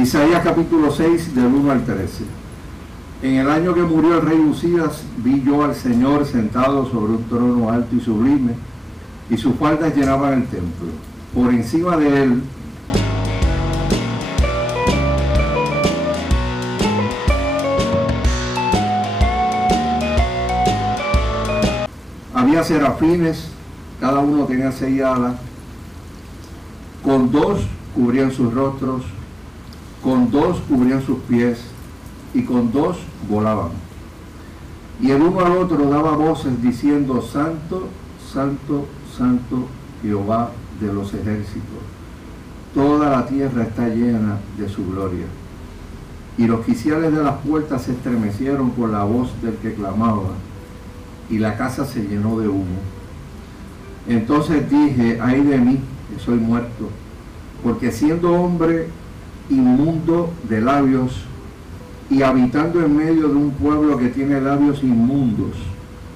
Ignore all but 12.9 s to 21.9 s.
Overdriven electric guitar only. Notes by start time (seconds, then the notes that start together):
12.95 F#2 D#3
13.26 F#2 D#3
13.43 F#2 E3
13.92 F#2 D#3
14.22 F#2 D#3
14.39 E2 B2
14.87 E2 C#3
15.17 E2 C#3
15.34 E2 D3
15.83 E2 C#3
16.13 E2 C#3
16.31 B2 F#3
16.79 B2 G#3
17.10 B2 G#3
17.28 F#2 C#3
17.77 F#2 D#3
18.08 F#2 D#3
18.24 B2 F#3
18.73 B2 G#3
19.04 B2 G#3
19.21 B2 A3
19.70 B2 G#3
20.01 B2 G#3
20.17 B2 F#3
20.66 B2 G#3
20.97 B2 G#3
21.14 B2 A3
21.64 B2 G#3